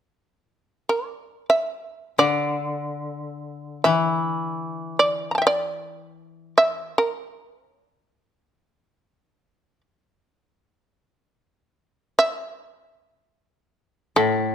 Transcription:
0.89 1.45 D5 medium
1.50 2.16 E5 medium
2.18 5.28 D3 medium
2.18 3.81 D5 medium
3.84 6.90 E3 medium
3.84 4.96 E5 medium
4.99 5.31 D5 medium
5.31 5.38 A5 soft
5.31 5.34 A#5 soft
5.38 5.46 E5 soft
5.38 5.55 G5 soft
5.47 6.55 D5 medium
6.58 6.95 E5 medium
6.98 7.41 A#4 medium
7.41 7.57 B4 medium
7.57 7.73 C5 medium
7.73 7.89 C#5 medium
7.89 9.81 D5 medium
12.19 13.20 E5 loud
13.20 13.44 D#5 loud
13.44 14.14 D5 loud
14.16 14.54 A2 medium
14.16 14.54 A4 medium

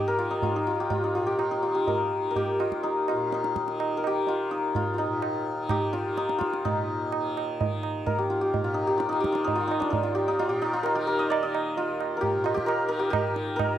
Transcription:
0.00 0.64 D#2 medium
0.00 1.15 A#2 medium
0.00 0.13 D#3 medium
0.00 0.30 D#4 medium
0.00 0.18 F4 medium
0.00 0.80 G4 medium
0.08 1.87 A#4 loud
0.13 1.65 D#3 medium
0.19 0.43 F4 medium
0.31 0.55 D#4 medium
0.42 0.66 F4 medium
0.42 tabla tin medium
0.42 tabla ge medium
0.56 1.03 D#4 medium
0.64 2.61 D#2 medium
0.64 0.90 F4 medium
0.80 1.26 G4 medium
0.90 1.14 F4 medium
0.90 tabla tin medium
0.90 tabla ge medium
1.04 1.50 D#4 medium
1.15 3.12 A#2 medium
1.15 1.38 F4 medium
1.26 1.74 G4 medium
1.38 1.62 F4 medium
1.38 tabla na medium
1.51 2.83 D#4 medium
1.63 2.15 D#3 medium
1.63 2.59 F4 medium
1.75 2.36 G4 medium
1.87 2.30 A#4 medium
1.87 tabla tin medium
1.87 tabla ge medium
2.15 3.61 D#3 medium
2.31 3.97 A#4 medium
2.36 4.06 G4 medium
2.36 tabla tin medium
2.36 tabla ge medium
2.60 4.56 D#2 medium
2.60 3.09 F4 medium
2.60 tabla na medium
2.72 tabla ke medium
2.83 3.34 D#4 medium
2.83 tabla tin medium
3.08 4.28 F4 medium
3.08 tabla na medium
3.13 5.04 A#2 medium
3.32 4.51 D#4 medium
3.32 tabla te medium
3.44 tabla te medium
3.56 tabla ke medium
3.61 4.07 D#3 medium
3.68 tabla te medium
3.80 tabla na medium
3.97 6.80 A#4 medium
4.04 5.55 D#3 medium
4.04 5.70 G4 loud
4.04 tabla na medium
4.27 4.75 F4 medium
4.27 tabla tin medium
4.51 4.98 D#4 medium
4.57 6.51 D#2 medium
4.75 4.93 F4 medium
4.75 tabla tin medium
4.75 tabla ge medium
4.94 5.92 F4 medium
4.98 6.17 D#4 medium
4.98 tabla na medium
5.05 6.64 A#2 medium
5.22 tabla na medium
5.55 6.03 D#3 medium
5.69 8.18 G4 loud
5.69 tabla na medium
5.69 tabla ge medium
5.93 6.38 F4 medium
5.93 tabla te medium
6.03 7.13 D#3 medium
6.17 6.64 D#4 medium
6.17 tabla te medium
6.29 tabla te medium
6.38 8.29 F4 medium
6.38 tabla ke medium
6.51 8.09 D#2 medium
6.51 tabla te medium
6.64 8.57 A#2 medium
6.64 8.74 D#4 medium
6.64 tabla tin loud
6.64 tabla ge loud
7.12 7.61 D#3 medium
7.12 tabla na medium
7.37 tabla na medium
7.61 9.07 D#3 medium
7.61 tabla tin medium
7.61 tabla ge medium
7.83 tabla na medium
8.06 10.00 D#2 medium
8.06 10.83 A#4 medium
8.06 tabla tin medium
8.06 tabla ge medium
8.18 8.41 G4 medium
8.30 8.64 F4 medium
8.41 8.87 G4 medium
8.54 10.47 A#2 medium
8.54 tabla tin medium
8.54 tabla ge medium
8.64 8.97 F4 medium
8.74 9.08 D#4 medium
8.87 9.20 G4 medium
8.98 9.32 F4 medium
8.98 tabla te medium
9.07 9.54 D#3 medium
9.07 9.44 D#4 medium
9.13 tabla te medium
9.20 10.14 G4 medium
9.20 tabla ke medium
9.32 9.55 F4 medium
9.32 tabla te medium
9.44 9.67 D#4 medium
9.44 tabla tin medium
9.44 tabla ge medium
9.54 10.95 D#3 medium
9.54 10.03 F4 medium
9.67 9.86 D#4 medium
9.71 tabla na medium
9.80 9.96 D4 medium
9.80 tabla ke medium
9.90 10.27 D#4 medium
9.90 tabla tin medium
9.90 tabla ge medium
10.00 11.89 D#2 medium
10.00 10.39 F4 medium
10.15 10.49 G4 medium
10.28 10.61 D#4 medium
10.39 10.73 F4 loud
10.39 tabla tin medium
10.47 12.35 A#2 medium
10.47 10.95 G4 medium
10.62 11.36 D#4 medium
10.62 tabla na medium
10.73 11.77 F4 loud
10.83 11.07 A#4 loud
10.83 tabla na medium
10.95 11.40 D#3 medium
10.95 12.20 G4 loud
11.07 12.16 A#4 loud
11.19 11.36 D#5 loud
11.30 11.49 D5 loud
11.30 tabla na medium
11.40 12.81 D#3 medium
11.40 13.78 D#5 loud
11.55 tabla na medium
11.77 12.43 F4 medium
11.77 tabla tin medium
11.90 13.74 D#2 medium
12.01 tabla na medium
12.17 12.66 A#4 medium
12.21 12.54 G4 loud
12.21 tabla tin medium
12.21 tabla ge medium
12.35 13.78 A#2 medium
12.44 13.78 F4 medium
12.44 tabla na medium
12.54 12.99 G4 loud
12.54 tabla ke medium
12.66 12.88 A#4 loud
12.66 tabla na medium
12.81 13.28 D#3 medium
12.88 13.56 A#4 loud
12.99 13.10 G4 medium
13.10 13.78 G4 loud
13.10 tabla na medium
13.10 tabla ge medium
13.28 13.78 D#3 medium
13.36 tabla te medium
13.56 13.78 A#4 loud
13.56 tabla na medium
13.56 tabla ge medium
13.74 13.78 D#2 medium

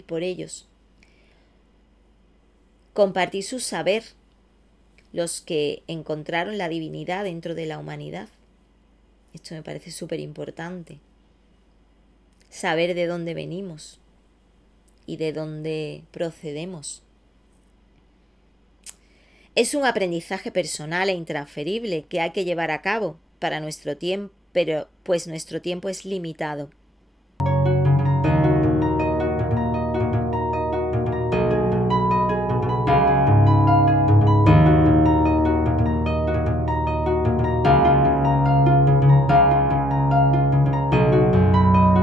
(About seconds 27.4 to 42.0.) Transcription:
27.40 28.26 F#2 medium
27.40 27.84 C#3 medium
27.40 27.64 F#4 soft
27.40 28.04 A#5 medium
27.46 28.27 C#5 soft
27.65 28.42 F#4 medium
27.85 27.97 C#3 soft
27.99 28.28 C#3 soft
28.05 28.81 A#5 medium
28.24 31.36 D#2 medium
28.24 28.98 D#5 medium
28.44 29.19 F#4 medium
28.63 29.38 A#2 soft
28.82 29.55 A#5 medium
28.99 29.73 D#5 medium
29.20 29.93 F#4 medium
29.39 29.50 A#2 soft
29.51 29.99 A#2 soft
29.57 30.32 A#5 medium
29.74 30.52 D#5 medium
29.94 30.71 F#4 soft
30.00 30.12 A#2 soft
30.13 30.92 A#2 soft
30.33 31.11 A#5 medium
30.53 31.31 D#5 medium
30.72 31.35 F#4 soft
30.93 31.05 A#2 medium
31.06 31.36 A#2 soft
31.12 31.35 A#5 soft
31.32 32.91 B1 medium
31.32 32.10 D#5 medium
31.51 32.28 G#4 medium
31.72 32.48 B2 soft
31.90 32.68 B5 medium
32.11 32.92 D#5 medium
32.29 33.06 G#4 medium
32.49 32.61 B2 medium
32.62 32.92 B2 medium
32.69 33.45 B5 medium
32.87 34.49 C#2 medium
32.87 33.66 F5 medium
33.07 33.86 G#4 medium
33.27 34.07 G#2 medium
33.46 34.26 B5 medium
33.67 34.50 F5 medium
33.87 34.50 G#4 medium
34.08 34.20 G#2 medium
34.21 34.50 G#2 soft
34.27 34.50 B5 medium
34.46 37.66 D#2 medium
34.46 35.24 D#5 medium
34.66 35.44 F#4 medium
34.86 35.64 A#2 medium
35.05 35.84 A#5 medium
35.25 36.05 D#5 medium
35.45 36.26 F#4 medium
35.66 35.77 A#2 medium
35.78 36.33 A#2 soft
35.86 36.66 A#5 soft
36.06 36.86 D#5 medium
36.27 37.05 F#4 soft
36.34 36.45 A#2 soft
36.46 37.24 A#2 medium
36.68 37.43 A#5 medium
36.87 37.67 D#5 medium
37.06 37.67 F#4 medium
37.25 37.38 A#2 medium
37.39 37.67 A#2 soft
37.44 38.23 A#5 medium
37.64 39.28 C#2 medium
37.64 38.44 F5 medium
37.85 38.65 F4 medium
38.05 38.86 C#3 medium
38.25 39.08 A#5 medium
38.45 39.28 F5 medium
38.66 39.50 F4 medium
38.87 39.01 C#3 medium
39.02 39.69 C#3 medium
39.09 39.90 A#5 medium
39.29 40.95 C#2 medium
39.29 40.10 F5 medium
39.51 40.32 F4 medium
39.70 40.51 C#3 medium
39.91 40.72 A#5 medium
40.11 40.95 F5 medium
40.33 40.96 F4 medium
40.52 40.65 C#3 medium
40.66 40.95 C#3 soft
40.73 40.95 A#5 medium
40.92 42.03 B1 medium
40.92 41.73 D#5 medium
41.12 41.94 F#4 medium
41.33 42.03 F#2 medium
41.54 42.03 B5 medium
41.74 42.03 D#5 medium
41.95 42.03 F#4 medium

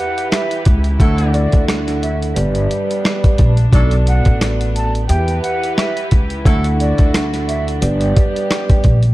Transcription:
0.00 0.99 E3 medium
0.00 2.33 E4 medium
0.00 0.58 G4 loud
0.00 0.98 G4 medium
0.00 0.59 B4 medium
0.00 0.98 B4 medium
0.00 0.59 E5 loud
0.00 0.29 F#5 medium
0.18 closed hi-hat medium
0.31 0.62 E5 medium
0.31 cross-stick medium
0.31 snare loud
0.31 closed hi-hat medium
0.51 closed hi-hat medium
0.65 0.95 C#2 medium
0.65 kick medium
0.65 closed hi-hat medium
0.84 closed hi-hat soft
0.99 1.46 D2 loud
0.99 2.35 D3 medium
0.99 1.45 F#3 loud
0.99 1.31 D4 medium
0.99 2.35 D4 medium
0.99 1.45 E4 medium
0.99 2.35 F#4 medium
0.99 1.31 A4 medium
0.99 1.45 A4 loud
0.99 1.31 E5 medium
0.99 1.32 F#5 loud
0.99 kick loud
0.99 closed hi-hat medium
1.18 closed hi-hat medium
1.33 2.36 D4 medium
1.33 2.36 A4 medium
1.33 1.64 D5 medium
1.33 2.36 E5 medium
1.33 2.36 F#5 loud
1.33 closed hi-hat medium
1.52 2.32 D2 medium
1.52 kick medium
1.52 closed hi-hat medium
1.68 cross-stick medium
1.68 snare loud
1.68 closed hi-hat loud
1.87 snare soft
1.87 closed hi-hat medium
2.02 2.19 E5 medium
2.02 closed hi-hat medium
2.22 closed hi-hat medium
2.34 2.66 G1 loud
2.34 2.67 G3 loud
2.34 3.71 G3 medium
2.34 3.71 B3 medium
2.34 5.06 D4 loud
2.34 2.67 G4 medium
2.34 2.67 B4 loud
2.34 2.68 D5 loud
2.34 closed hi-hat loud
2.55 closed hi-hat medium
2.69 3.49 G3 medium
2.69 3.49 G4 medium
2.69 3.50 B4 medium
2.69 3.50 D5 loud
2.69 closed hi-hat medium
2.91 closed hi-hat medium
3.05 cross-stick medium
3.05 snare loud
3.05 closed hi-hat medium
3.24 kick loud
3.24 closed hi-hat medium
3.38 3.68 A#1 medium
3.38 kick medium
3.38 closed hi-hat medium
3.57 closed hi-hat soft
3.71 4.18 B1 loud
3.71 3.94 F#3 loud
3.71 5.08 A3 medium
3.71 4.99 B3 loud
3.71 5.08 B3 medium
3.71 3.94 D4 loud
3.71 4.99 F#4 medium
3.71 4.99 A4 medium
3.71 3.94 A4 loud
3.71 5.00 D5 loud
3.71 kick loud
3.71 closed hi-hat loud
3.91 closed hi-hat medium
4.07 4.38 F#5 medium
4.07 closed hi-hat medium
4.25 5.05 A1 medium
4.25 kick medium
4.25 closed hi-hat medium
4.41 cross-stick medium
4.41 snare loud
4.41 closed hi-hat loud
4.61 closed hi-hat medium
4.76 4.93 A5 medium
4.76 closed hi-hat medium
4.95 closed hi-hat medium
5.08 5.38 E2 loud
5.08 6.44 E3 medium
5.08 7.79 E4 medium
5.08 6.04 G4 loud
5.08 6.44 G4 medium
5.08 6.04 B4 medium
5.08 6.44 B4 loud
5.08 6.05 E5 loud
5.08 5.39 G5 medium
5.08 closed hi-hat loud
5.28 closed hi-hat medium
5.43 5.73 F#5 medium
5.43 closed hi-hat medium
5.64 closed hi-hat medium
5.76 6.07 E5 loud
5.76 cross-stick medium
5.76 snare loud
5.76 closed hi-hat medium
5.97 closed hi-hat medium
6.11 6.41 C#2 medium
6.11 kick medium
6.11 closed hi-hat medium
6.30 closed hi-hat soft
6.44 6.91 D2 loud
6.44 7.81 D3 medium
6.44 6.67 F#3 medium
6.44 6.76 D4 medium
6.44 9.13 D4 medium
6.44 6.67 E4 medium
6.44 7.80 F#4 medium
6.44 6.77 A4 medium
6.44 6.67 A4 loud
6.44 6.77 E5 medium
6.44 6.77 F#5 loud
6.44 kick loud
6.44 closed hi-hat medium
6.64 closed hi-hat medium
6.78 7.81 D4 medium
6.78 7.81 A4 medium
6.78 7.10 D5 medium
6.78 7.82 E5 medium
6.78 7.82 F#5 loud
6.78 closed hi-hat medium
6.98 7.78 D2 medium
6.98 kick medium
6.98 closed hi-hat medium
7.14 cross-stick medium
7.14 snare loud
7.14 closed hi-hat loud
7.33 snare soft
7.33 closed hi-hat medium
7.48 7.65 E5 medium
7.48 closed hi-hat medium
7.68 closed hi-hat medium
7.80 8.11 G1 loud
7.80 8.12 G3 medium
7.80 9.13 B3 medium
7.80 8.13 G4 medium
7.80 9.13 G4 medium
7.80 8.13 B4 medium
7.80 8.13 D5 loud
7.80 closed hi-hat loud
8.01 closed hi-hat medium
8.14 8.95 G3 medium
8.14 8.95 G4 medium
8.14 8.95 B4 medium
8.14 8.96 D5 loud
8.14 kick loud
8.14 closed hi-hat medium
8.36 closed hi-hat medium
8.51 cross-stick medium
8.51 snare loud
8.51 closed hi-hat medium
8.70 kick loud
8.70 closed hi-hat medium
8.84 9.13 A#1 medium
8.84 kick medium
8.84 closed hi-hat medium
9.03 closed hi-hat soft

